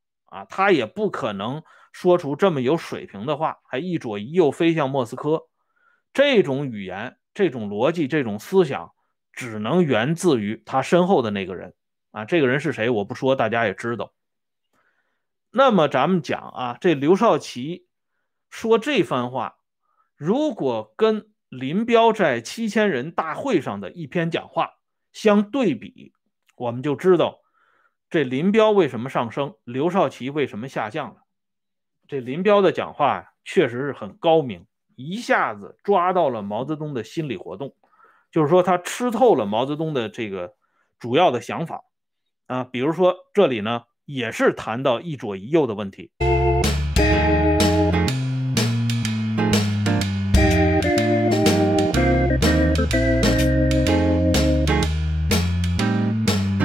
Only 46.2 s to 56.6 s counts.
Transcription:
Already playing: C2 A4
46.20 F4
46.63 D2, snare, hi-hat pedal, ride
46.96 D2 D#4 G#4, kick, crash
47.11 D#2 F3 A3 D#4 G#4
47.59 F2, snare, hi-hat pedal, ride
47.93 F3 A3 D#4 G#4
48.07 C3, ride
48.55 A#2, snare, hi-hat pedal, ride
48.89 ride
49.04 A2, ride
49.38 F3 A3 D#4 G#4
49.51 G#2, snare, hi-hat pedal, ride
49.86 F3 A#3 D4, ride
50.00 G2, ride
50.34 D#4 G4, kick, crash
50.48 F2, hi-hat pedal
50.81 F2 D4, ride
50.86 F4
50.97 A2, ride
51.30 D#4 G4, snare
51.45 G2 F3 A#3, snare, hi-hat pedal, ride
51.78 G2, ride
51.93 C2 E3 A#3 C4 D#4 F4, ride
52.30 C4 D#4
52.41 D#2 E3 A#3 D#4, snare, hi-hat pedal, ride
52.46 C4 D#4
52.75 A3 C4, ride
52.89 A#1 E4, ride
52.94 C4
53.23 C4 D#4, snare, ride
53.38 C2, hi-hat pedal
53.71 ride
53.86 F2 F3 A3 D#4 G#4, ride
54.34 D2, snare, hi-hat pedal, ride
54.67 F3 A3 D#4 G#4, ride
54.82 D#2, ride
55.30 F2, snare, hi-hat pedal, ride
55.64 ride
55.78 A2 G3 C4 D#4, ride
56.27 G2, snare, hi-hat pedal, ride
56.60 D3 F#3 C4 D#4

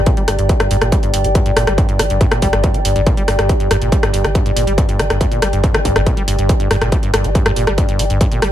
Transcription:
Already playing: G4 D5 G5 A#5
0.06 A#2, kick, closed hi-hat
0.17 G3, closed hi-hat
0.28 G1 G2, cross-stick, open hi-hat
0.39 G1 G2, closed hi-hat
0.49 G3, kick, closed hi-hat
0.60 G2, cross-stick, closed hi-hat
0.71 G1 G2, open hi-hat
0.81 G1 A#2, cross-stick, closed hi-hat
0.92 G3, kick, closed hi-hat
1.03 G2, closed hi-hat
1.14 G1 G2, open hi-hat
1.24 G1 G3, closed hi-hat
1.35 G2, kick, closed hi-hat
1.46 G2, closed hi-hat
1.56 G1 A#2, cross-stick, open hi-hat
1.67 G1 G3, cross-stick, closed hi-hat
1.78 G2, kick, closed hi-hat
1.89 G2, closed hi-hat
1.99 G1 G3, cross-stick, open hi-hat
2.10 G1 G2, closed hi-hat
2.21 G2, kick, closed hi-hat
2.32 A#2, cross-stick, closed hi-hat
2.42 G1 G3, kick, open hi-hat
2.53 G1 G2, cross-stick, closed hi-hat
2.64 G2, kick, closed hi-hat
2.74 G3, closed hi-hat
2.85 G1 G2, open hi-hat
2.96 G1 G2, closed hi-hat
3.06 A#2, kick, closed hi-hat
3.17 G3, closed hi-hat
3.28 G1 G2, cross-stick, open hi-hat
3.39 G1 G2, cross-stick, closed hi-hat
3.49 G3, kick, closed hi-hat
3.60 G2, closed hi-hat
3.71 G1 G2, cross-stick, open hi-hat
3.81 G1 A#2, closed hi-hat
3.92 G3, kick, closed hi-hat
4.03 G2, cross-stick, closed hi-hat
4.13 G1 G2, open hi-hat
4.24 G1 G3, cross-stick, closed hi-hat
4.35 G2, kick, closed hi-hat
4.46 G2, closed hi-hat
4.56 G1 A#2, open hi-hat
4.67 G1 G3, closed hi-hat
4.78 G2, kick, closed hi-hat
4.89 G2, closed hi-hat
4.99 G1 G3, cross-stick, open hi-hat
5.10 G1 G2, cross-stick, closed hi-hat
5.21 G2, kick, closed hi-hat
5.31 A#2, closed hi-hat
5.42 G1 G3, cross-stick, open hi-hat
5.53 G1 G2, closed hi-hat
5.64 kick, closed hi-hat
5.74 G3, cross-stick, closed hi-hat
5.85 G1 G2, kick, open hi-hat
5.96 G1 G2, cross-stick, closed hi-hat
6.06 A#2, kick, closed hi-hat
6.17 G3, closed hi-hat
6.28 G1 G2, open hi-hat
6.38 G1 G2, closed hi-hat
6.49 G3, kick, closed hi-hat
6.60 G2, closed hi-hat
6.71 G1 G2, cross-stick, open hi-hat
6.81 G1 A#2, cross-stick, closed hi-hat
6.92 G3, kick, closed hi-hat
7.03 G2, closed hi-hat
7.13 G1 G2, cross-stick, open hi-hat
7.24 G1 G3, closed hi-hat
7.35 G2, kick, closed hi-hat
7.46 G2, cross-stick, closed hi-hat
7.56 G1 A#2, open hi-hat
7.67 G1 G3, cross-stick, closed hi-hat
7.78 G2, kick, closed hi-hat
7.89 G2, closed hi-hat
7.99 G1 G3, open hi-hat
8.10 G1 G2, closed hi-hat
8.21 G2, kick, closed hi-hat
8.31 A#2, closed hi-hat
8.42 G1 G3, cross-stick, open hi-hat

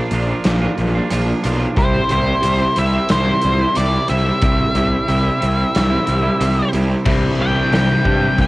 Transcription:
Already playing: A#2 F3 D4 F4
0.00 A#3
0.11 A#1 F3 A#3 D4, closed hi-hat
0.15 F4
0.29 A#3 D4 F4
0.44 A#1, snare, closed hi-hat
0.62 A#3 D4 F4
0.78 A#1, closed hi-hat
0.95 A#3 D4 F4
1.10 A#1 A#2 F3 A#3 D4 F4, closed hi-hat
1.43 B1 F3 A#3 D4 F4, closed hi-hat
1.59 A#3 D4 F4
1.75 C2 C3 G3 C4 E4 C5, kick, closed hi-hat
2.09 C2 C3 G3 C4 E4 C5, closed hi-hat
2.26 G3 C4 E4
2.41 C2 C3 G3 C4 E4, closed hi-hat
2.58 G3 C4 E4
2.75 C2 C3 G3 C4 E4 E5, closed hi-hat
2.92 G3 C4 E4
3.09 C2 C5, snare, closed hi-hat
3.25 G3 C4 E4
3.42 C2, closed hi-hat
3.59 G3 C4 E4
3.75 C2 C3 G3 C4 E4 D5, closed hi-hat
4.08 C2 C3 G3 C4 E4 E5, snare, closed hi-hat
4.25 G3 C4 E4
4.41 C2 C3 G3 C4 E4, kick, closed hi-hat
4.75 C2 C3 G3 C4 E4, closed hi-hat
4.91 G3 C4 E4
5.07 C2 C3 G3 C4 E4, closed hi-hat
5.23 G3 C4 E4
5.40 C2 C3 G3 C4 E4, closed hi-hat
5.57 G3 C4 E4
5.75 C2, snare, closed hi-hat
5.90 G3 C4 E4
6.07 C2, closed hi-hat
6.23 G3 C4 E4
6.40 C2 C3 G3 C4 E4, closed hi-hat
6.73 C2 C3 G3 C4 E4, closed hi-hat
6.89 G3 C4 E4
7.05 C2 C3 E3 G3 C4 D4 E4, kick, crash
7.38 C2 E3 G3 D4 E4 G5
7.55 G3 D4 E4
7.70 C2 C3 E3 G3 D4 E4, snare, open hi-hat
7.75 G5
8.03 G2 E3 G3 D4 E4, kick
8.20 G3 D4 E4
8.38 C2 A5, kick, open hi-hat

